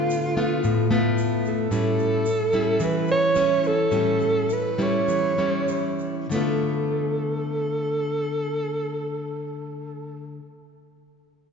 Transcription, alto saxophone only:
0.00 1.19 F4 medium
1.48 2.85 A4 medium
2.84 3.09 B4 medium
3.11 3.69 C#5 loud
3.67 4.55 A4 medium
4.53 4.84 B4 medium
4.82 6.02 C#5 medium
6.33 10.39 A4 medium

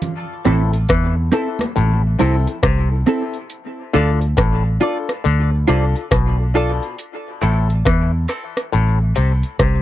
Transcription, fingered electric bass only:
0.47 0.86 A1 medium
0.90 1.29 E2 medium
1.78 2.16 A1 loud
2.21 2.45 C2 medium
2.64 3.03 C2 medium
3.95 4.34 D2 medium
4.39 4.77 A1 medium
5.26 5.65 D2 medium
5.69 5.93 C2 medium
6.12 6.79 B1 medium
7.43 7.82 A1 loud
7.87 8.26 E2 medium
8.74 9.13 A1 loud
9.18 9.42 C2 medium
9.60 9.81 C2 medium

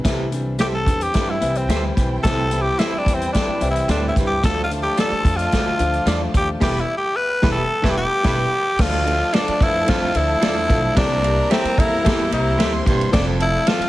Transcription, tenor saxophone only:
0.61 0.67 G4 loud
0.74 1.04 A4 loud
1.02 1.31 G4 medium
1.30 1.58 E4 medium
1.57 1.84 C4 medium
2.23 2.63 A4 loud
2.62 2.81 G4 medium
2.79 3.00 E4 medium
2.98 3.16 D4 medium
3.14 3.32 C4 medium
3.33 3.67 D4 medium
3.71 3.88 E4 medium
3.90 4.06 D4 medium
4.08 4.16 E4 medium
4.27 4.43 G4 medium
4.45 4.61 A4 loud
4.64 4.71 F4 medium
4.83 4.98 G4 loud
5.00 5.38 A4 loud
5.36 6.17 F4 loud
6.37 6.49 G4 loud
6.63 6.82 G4 loud
6.80 6.97 E4 loud
6.97 7.18 G4 loud
7.16 7.51 B4 loud
7.52 7.92 A4 loud
7.90 7.97 G4 loud
7.98 8.83 G4 loud
8.81 9.35 F4 loud
9.34 9.64 D4 loud
9.63 9.91 E4 loud
9.90 10.18 F4 loud
10.17 10.97 E4 loud
10.98 11.53 D4 loud
11.52 11.81 C4 loud
11.79 12.33 E4 loud
12.34 12.83 E4 medium
13.13 13.25 D4 medium
13.42 13.70 E4 loud
13.68 13.88 F4 loud

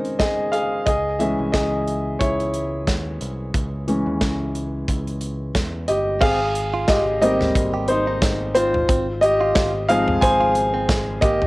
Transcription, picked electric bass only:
0.87 1.35 C#2 medium
1.39 1.52 C2 medium
1.54 2.17 C#2 medium
2.21 2.87 C#2 medium
2.87 3.18 D#2 medium
3.21 3.52 C2 medium
3.54 4.03 C#2 medium
4.06 4.20 D#2 medium
4.21 4.84 C#2 medium
4.88 5.51 C#2 medium
5.55 5.86 E2 medium
5.89 6.20 G1 medium
6.22 6.84 G#1 loud
6.88 7.51 G#1 loud
7.56 8.85 G#1 loud
8.89 9.52 G#1 loud
9.56 10.18 G#1 loud
10.23 11.18 G#1 loud
11.23 11.47 G#1 medium

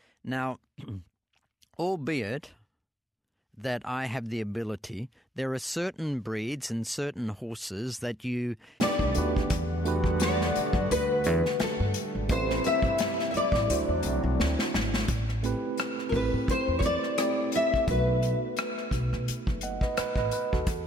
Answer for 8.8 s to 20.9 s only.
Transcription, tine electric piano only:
8.80 9.15 A3 medium
8.80 9.16 D4 medium
8.80 9.52 D#4 medium
8.80 9.17 G4 medium
8.80 9.18 B4 medium
9.15 9.41 A3 medium
9.15 9.41 D4 medium
9.15 9.42 F#4 medium
9.15 9.42 G4 medium
9.15 9.42 B4 medium
9.85 10.28 A3 medium
9.85 10.28 D4 medium
9.85 10.28 F#4 medium
9.85 10.29 G4 medium
9.85 10.29 B4 medium
12.29 12.55 A3 medium
12.29 12.55 C4 medium
12.29 12.56 E4 medium
12.29 12.56 G4 medium
12.29 12.56 B4 medium
13.68 14.11 A3 medium
13.68 14.12 D4 medium
13.68 14.12 E4 medium
13.68 14.13 F#4 medium
13.68 14.13 C5 medium
15.43 15.69 A3 medium
15.43 15.69 C4 medium
15.43 15.69 E4 medium
15.43 15.70 G4 medium
15.43 15.70 B4 medium
16.12 17.11 A3 medium
16.12 17.12 C4 medium
16.12 17.12 E4 medium
16.12 17.13 G4 medium
16.12 17.13 B4 medium
17.17 17.43 A3 medium
17.17 17.44 C4 medium
17.17 17.44 E4 medium
17.17 17.45 G4 medium
17.17 17.45 D5 medium
17.87 18.13 A3 medium
17.87 18.13 B3 medium
17.87 18.14 D#4 medium
17.87 18.14 F#4 medium
17.87 18.15 B4 medium
19.63 19.81 D#5 soft
19.63 19.81 F#5 medium
19.82 19.97 B4 medium
19.82 19.97 D#5 medium
19.98 20.16 B4 medium
20.18 20.32 B4 medium
20.18 20.32 D#5 medium
20.33 20.51 B4 medium
20.53 20.85 F#4 medium
20.53 20.85 A4 medium

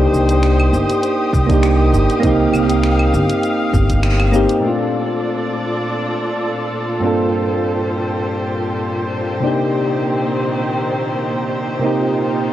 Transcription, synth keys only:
0.00 1.44 A#3 medium
0.00 1.45 D4 medium
0.00 1.46 D#4 medium
0.00 1.48 G4 loud
1.47 2.19 A#3 medium
1.47 2.20 D4 medium
1.51 2.21 D#4 medium
1.51 2.22 G4 medium
2.20 4.28 A#3 loud
2.20 4.29 C4 medium
2.24 4.31 D#4 medium
2.24 4.32 G4 loud
4.32 4.59 A#3 medium
4.32 4.60 C4 medium
4.32 4.61 D#4 medium
4.32 4.61 G4 loud
4.60 6.98 A#2 medium
4.60 7.00 A3 medium
4.60 7.00 C4 medium
4.66 7.01 D4 medium
4.66 7.02 F4 medium
7.00 9.38 G2 medium
7.00 9.39 A#3 medium
7.00 9.40 C4 medium
7.04 9.40 D4 medium
7.04 9.41 F4 medium
7.04 9.42 A4 medium
9.40 11.78 C3 medium
9.40 11.79 A#3 medium
9.40 11.80 D4 medium
9.45 11.81 D#4 medium
9.45 11.82 G4 medium
11.79 12.53 C3 medium
11.79 12.53 A#3 medium
11.79 12.53 C4 medium
11.84 12.53 D#4 medium
11.84 12.53 G4 medium

